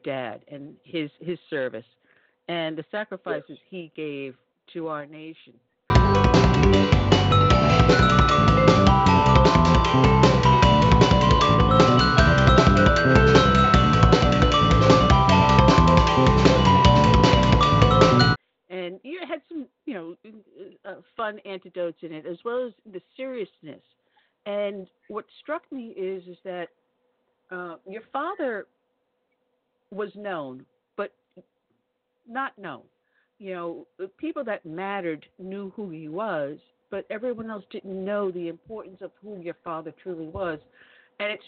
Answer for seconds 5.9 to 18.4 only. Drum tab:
CC |----------------|x---------------|----------------|----------------|
RD |x-x-x-x-x-x-x---|--x-x-x-x-x-x-x-|x-x-x-x-x-x-x-x-|x-x-x-x-x-x-x-x-|
SD |----o-------o---|-o--o-------o---|----o-o-----o---|----o-------o---|
T1 |--------------o-|----------------|----------------|----------------|
BD |o--o-o-o--o-----|o--o-o-o--o---o-|---o-o-o--o-----|o--o-o-o--o-----|

CC |----------------|----------------|----------------|----------------|
RD |x-x-x-x-x-x-x-x-|x-x-x-x-x-x-x-x-|x-x-x-x-x-x-x-x-|x-x-x-x-x-x-x-x-|
SD |----o------oo---|----o------oo---|----o--o---oo---|-o--o-------o---|
T1 |----------------|----------------|----------------|----------------|
BD |o--o-o-o--o-----|o--o-o-o--o---o-|---o-o-o--o-----|o--o-o-o--o-----|